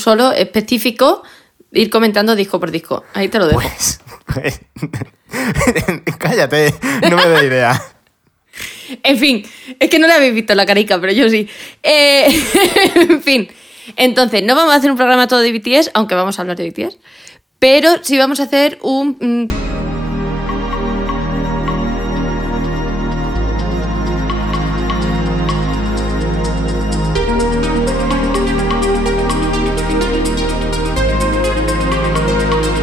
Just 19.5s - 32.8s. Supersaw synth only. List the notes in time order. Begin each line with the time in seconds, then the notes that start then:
19.53 D#3 G3 A#3 C#4 G4
21.44 F4
23.35 F3 G#3 C4
27.15 G3 A#3 C#4 G4
29.06 C4
30.96 D#3 F3 G#3 C4 F4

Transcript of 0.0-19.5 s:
solo, específico, ir comentando disco por disco. Ahí te lo dejo. Pues, pues cállate, no me da idea. En fin, es que no le habéis visto la carica, pero yo sí. Eh, en fin, entonces, no vamos a hacer un programa todo de BTS, aunque vamos a hablar de BTS, pero sí vamos a hacer un